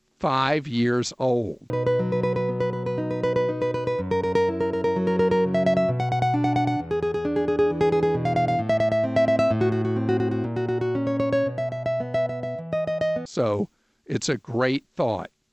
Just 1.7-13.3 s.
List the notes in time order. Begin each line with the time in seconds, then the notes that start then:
Already playing: B2 D#4
1.73 B4
1.87 B4
1.99 F#3
2.12 B4
2.23 B4
2.36 B4
2.49 B3
2.60 B4
2.73 B4
2.86 B4
2.98 D#4
3.11 B4
3.23 B4
3.36 B4
3.49 D#4
3.62 B4
3.74 B4
3.87 B4
3.99 F#2
4.11 A#4
4.24 A#4
4.35 A#4
4.49 E4
4.61 A#4
4.73 A#4
4.84 A#4
4.96 F#3
5.07 A#4
5.19 A#4
5.31 A#4
5.45 C#3
5.54 E5
5.66 E5
5.77 E5
5.88 B2
6.00 F#5
6.12 F#5
6.22 F#5
6.34 D4
6.44 F#5
6.56 F#5
6.67 F#5
6.79 E2
6.91 G#4
7.03 G#4
7.14 G#4
7.25 D4
7.36 G#4
7.48 G#4
7.59 G#4
7.70 E3
7.81 G#4
7.92 G#4
8.03 G#4
8.14 B2
8.25 F5
8.36 F5
8.48 F5
8.59 A2
8.69 E5
8.80 E5
8.92 E5
9.04 C4
9.16 E5
9.28 E5
9.39 E5
9.51 A2
9.61 F#4
9.72 F#4
9.85 F#4
9.96 C4
10.09 F#4
10.20 F#4
10.31 F#4
10.44 A#2
10.56 F#4
10.69 F#4
10.81 F#4
10.95 C#4
11.07 C#5
11.20 C#5
11.33 C#5
11.46 B2
11.58 E5
11.72 E5
11.86 E5
12.00 B3
12.14 E5
12.29 E5
12.43 E5
12.59 E3
12.73 D#5
12.87 D#5
13.01 D#5
13.16 B3